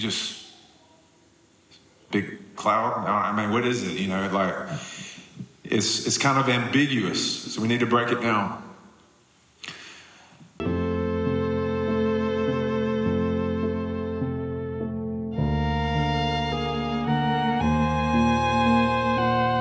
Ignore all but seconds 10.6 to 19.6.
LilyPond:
<<
  \new Staff \with { instrumentName = "Violin" } { \time 4/4 \key f \phrygian \tempo 4 = 53 c''2. r4 | f''4. ges''8 aes''4. ges''8 | }
  \new Staff \with { instrumentName = "Viola" } { \time 4/4 \key f \phrygian a'2.~ a'8 r8 | bes'4 aes'8 bes'8 c''2 | }
  \new Staff \with { instrumentName = "Cello" } { \time 4/4 \key f \phrygian a1 | bes1 | }
  \new Staff \with { instrumentName = "Grand piano" } { \clef bass \time 4/4 \key f \phrygian f,8 c8 a8 c8 f,8 a8 c8 a8 | d,8 d8 bes8 d8 ees,8 bes,8 bes8 bes,8 | }
>>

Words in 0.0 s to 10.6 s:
just big cloud i mean what is it you know like it's it's kind of ambiguous so we need to break it down.